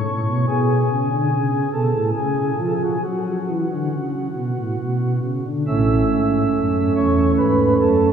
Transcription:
Already playing: C#5
0.07 A2
0.27 B2
0.48 B2 G#4
0.90 C#3
1.10 D3
1.31 C#3
1.73 B2 A4
1.94 A2
2.16 C#3 G#4
2.58 F3
2.66 A4
2.74 G#4
2.84 F#4
2.93 G#4
3.03 F#3 F#4
3.48 E3
3.71 D3
3.92 C#3
4.34 B2
4.57 A2
4.79 B2
5.23 C#3
5.46 D3
5.67 A1 A2 A3 C#4 E5
6.11 G#2
6.55 F#2
6.96 E2 C#5
7.38 G#2 B4
7.80 F#2 A4

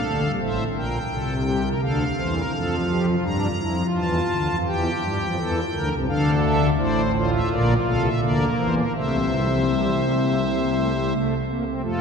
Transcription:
Already playing: A4 F5
0.05 D2 D3 A3
0.23 G3
0.41 A1 A2 C5 E5
0.76 A#1 A#2 A#4 G5
1.11 C2 C3 A4
1.47 G4
1.64 A#4
1.81 D2 D3 A4 F5
2.19 E2 E3 C5
2.35 A#4
2.53 F2 F3 A4
2.90 G4
3.08 F4
3.24 G2 G3 D4 A#5
3.60 F2 F3 E4
3.78 F4
3.96 E2 E3 A5
4.32 D2 D3
4.49 F2 F3
4.66 E2 E3 G4 G5
5.02 G2 G3
5.21 F2 F3
5.37 E2 E3 A4
5.72 D2 D3 A#4
5.90 C2 C3
6.08 D2 D3 D4 A4 F5
6.44 E5
6.78 A1 A2 E4 C5 D5
7.14 F4 C5
7.33 E5
7.51 A#1 A#2 A#4 D5
7.86 C2 C3 A4 F5
8.04 E5
8.22 D2 D3 A#3 A#4 D5
8.58 E2 E3 C5
8.77 A#4
8.95 C2 C3 A3 C5 E5
9.31 G3
9.49 F3
9.68 G3
10.03 A3
10.21 A#3
10.39 C4
10.58 A#3
10.76 A3
10.93 G3
11.11 A3
11.48 A#3
11.65 C4
11.82 F2 F3 A3 F4 A4

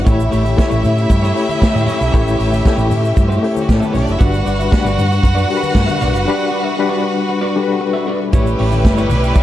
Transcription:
0.04 A1 A3 C#4 E4 G4 C#5, kick, closed hi-hat, muted conga, shaker
0.08 E5
0.20 muted conga, shaker
0.31 A1 A3 E4 G4 C#5, open hi-hat, shaker
0.44 A3 E4 G4 E5, high conga, shaker
0.57 A3 E4 G4 C#5, kick, snare, closed hi-hat, muted conga, shaker
0.70 A1 A3 E4 G4 C#5, shaker
0.83 A2, muted clean electric guitar stroke, open hi-hat, high conga, low conga, shaker
0.97 muted clean electric guitar stroke, shaker
1.10 G2, muted clean electric guitar stroke, kick, closed hi-hat, shaker
1.22 A3 E4 G4 C#5, muted conga, shaker
1.35 A3 E4 G4 C#5, muted clean electric guitar stroke, open hi-hat
1.49 muted clean electric guitar stroke, high conga, shaker
1.61 muted clean electric guitar stroke, muted fingered electric bass stroke, kick, snare, closed hi-hat, shaker
1.74 A2 A3 E4 G4 E5, high conga, shaker
1.85 A3 E4 G4 C#5, open hi-hat, low conga, shaker
2.00 B1, muted clean electric guitar stroke, shaker
2.12 A1 A3 E4 G4 B4 C#5, kick, closed hi-hat, shaker
2.22 C#5
2.27 muted conga, shaker
2.37 A1 A3 E4 G4 C#5, open hi-hat, shaker
2.51 A3 E4 G4 E5, high conga, shaker
2.63 A3 E4, muted clean electric guitar stroke, kick, snare, closed hi-hat, shaker
2.67 G4 E5
2.76 A1 A3 E4 G4 C#5, muted conga, shaker
2.89 A2, muted clean electric guitar stroke, open hi-hat, high conga, low conga, shaker
3.03 muted clean electric guitar stroke, shaker
3.14 G2, muted clean electric guitar stroke, kick, closed hi-hat, shaker
3.28 A3 E4 G4 C#5, muted conga, shaker
3.41 A3 E4 G4 C5, muted clean electric guitar stroke, open hi-hat
3.51 C#5, muted clean electric guitar stroke
3.56 high conga, shaker
3.61 F#4
3.67 A2 G3 G4, muted clean electric guitar stroke, kick, snare, closed hi-hat, shaker
3.78 A3 E4 G4 A4 E5, shaker
3.83 B3 B4, high conga
3.93 B1 A3 C#4 E4 G4 C#5, open hi-hat, low conga, shaker
3.97 snare
4.03 D4 D5
4.07 F#1, muted clean electric guitar stroke, shaker
4.12 E4 E5
4.19 G1 G3 D4 F#4 B4 D5 F#5, kick, closed hi-hat, shaker
4.33 muted conga, shaker
4.45 G1 D4 F#4 B4 D5, open hi-hat, shaker
4.59 D4 F#4 B4 E5, high conga, shaker
4.71 G3 D4 F#4 B4, muted clean electric guitar stroke, kick, snare, closed hi-hat, muted conga, shaker
4.85 G1 D4 F#4 B4 D5, shaker
4.98 G2, muted clean electric guitar stroke, open hi-hat, high conga, low conga, shaker
5.12 muted clean electric guitar stroke, shaker
5.23 F#2, muted clean electric guitar stroke, kick, closed hi-hat, shaker
5.35 D4 F#4 B4 D5, muted conga, shaker
5.48 G3 D4 F#4 A#4, muted clean electric guitar stroke, open hi-hat
5.57 B4
5.61 muted clean electric guitar stroke, high conga, shaker
5.74 G2, muted clean electric guitar stroke, kick, snare, closed hi-hat, muted conga, shaker
5.86 D4 F#4 B4 E5, muted conga, high conga, shaker
6.00 B1 D4 F#4 B4 D5, snare, open hi-hat, low conga, shaker
6.13 F#1, muted clean electric guitar stroke, shaker
6.25 G3 D4 F#4 B4 D5
6.29 B4
6.51 D4 F#4 B4 D5
6.64 D4 F#4 B4 E5
6.77 G3 D4 F#4 B4, muted clean electric guitar stroke
6.89 D4 F#4 B4 D5
7.03 muted clean electric guitar stroke
7.15 muted clean electric guitar stroke
7.29 muted clean electric guitar stroke
7.41 D4 F#4 B4 D5
7.55 G3 D4 F#4 A4, muted clean electric guitar stroke
7.63 B4
7.68 muted clean electric guitar stroke
7.80 muted clean electric guitar stroke
7.93 D4 F#4 B4 E5
8.07 D4 F#4 B4 D5
8.21 muted clean electric guitar stroke
8.32 A1 G3 A3 C#4 E4 G4 B4 C#5, kick, closed hi-hat, low conga, shaker
8.47 muted conga, shaker
8.58 A1 A3 E4 G4 C#5, open hi-hat
8.71 A3 E4 G4 E5, high conga, shaker
8.85 G1, muted clean electric guitar stroke, kick, snare, closed hi-hat, shaker
8.97 A3 E4 G4 C#5, muted conga, shaker
9.10 B1, muted clean electric guitar stroke, open hi-hat, high conga, low conga, shaker
9.23 muted clean electric guitar stroke, shaker
9.35 muted clean electric guitar stroke, kick, closed hi-hat, muted conga, high conga, shaker

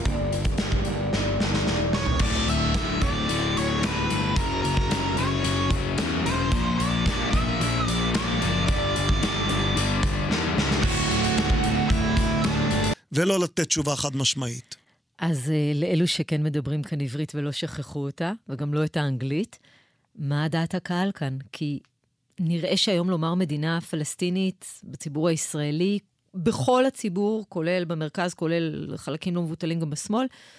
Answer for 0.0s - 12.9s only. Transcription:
0.05 G1 G2 D3 G3 A#3 D4 G4, kick, closed hi-hat
0.31 G3 A#3 D4 G4, closed hi-hat
0.45 kick, closed hi-hat
0.58 G1 G3 A#3 D4, snare, closed hi-hat
0.62 G4
0.72 kick
0.85 G1 G2 D3 G3 A#3 D4 G4, closed hi-hat
1.13 G1 G3 A#3 D4 G4, snare
1.40 G1 G2 D3 G3 A#3 D4 G4, snare
1.54 snare
1.66 E1 G3 A#3 D4 G4, snare
1.93 G3 A#3 D4 G4 C#5, snare
2.06 floor tom
2.19 D1 D2 A2 D3 D5, kick, crash
2.47 D1 D2 A2 E5, closed hi-hat
2.74 D1 D2 A2 D3, kick, snare, closed hi-hat
3.02 D1 D2 A2 D3 D5, kick, closed hi-hat
3.29 D1 D2 A2 D3, closed hi-hat
3.57 D1 D2 A2 C#5, closed hi-hat
3.82 D1 D2 A2 D3 B4, snare, closed hi-hat
4.10 G1 D2 A2 D3, closed hi-hat
4.36 F#1 F#2 C#3 F#3 A#4, kick, closed hi-hat
4.62 F#1 F#2 C#3 A#4, closed hi-hat
4.77 kick, snare
4.90 F#1 F#2 C#3 F#3, snare, closed hi-hat
5.17 F#1 F#2 C#3 F#3 C#5, closed hi-hat
5.44 F#1 F#2 C#3 F#3, closed hi-hat
5.70 F#1 F#2 C#3, kick, closed hi-hat
5.97 E2 F#2 C#3 F#3, snare, closed hi-hat
6.25 E1 F#2 C#3 F#3 C5, closed hi-hat
6.51 A#1 A#2 F3 A#3, kick, closed hi-hat
6.78 A#1 A#2 D5, closed hi-hat
7.06 A#1 A#2 F3 A#3, kick, snare, closed hi-hat
7.31 A#1 A#2 F3 A#3 E5, kick, closed hi-hat
7.60 A#1 A#2 F3 A#3, closed hi-hat
7.87 A#1 A#2 F3 D5, closed hi-hat
8.14 A#1 A#2 F3 A#3 D5, snare, closed hi-hat
8.42 F#1 A#2 F3 A#3, closed hi-hat
8.66 G1 G2 D3 G3 D5, kick, closed hi-hat
8.96 G1 G2, closed hi-hat
9.09 kick, snare
9.22 G1 G2 D3 G3, snare, closed hi-hat
9.49 G1 G2 D3 G3, closed hi-hat
9.76 G1 G2 D3 G3, closed hi-hat
10.03 G1 G2 D3, kick, closed hi-hat
10.29 E2 G2 D3 G3, snare
10.56 C#2 G2 D3 G3, snare
10.71 snare
10.81 D1 D2 A2 D3 F#4 F#5, kick, crash
11.09 D1, closed hi-hat
11.24 closed hi-hat
11.36 D1, snare, closed hi-hat
11.50 kick
11.63 D1, closed hi-hat
11.89 D1 E4 E5, kick, closed hi-hat
12.17 kick, closed hi-hat
12.44 D1 D4 D5, snare, closed hi-hat
12.71 G1, closed hi-hat
12.84 closed hi-hat

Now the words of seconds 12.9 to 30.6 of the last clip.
ולא לתת תשובה חד משמעית. אז uh, לאלו שכן מדברים כאן עברית ולא שכחו אותה, וגם לא את האנגלית, מה דעת הקהל כאן? כי נראה שהיום לומר מדינה פלסטינית בציבור הישראלי, בכל הציבור, כולל במרכז, כולל חלקים לא מבוטלים גם בשמאל,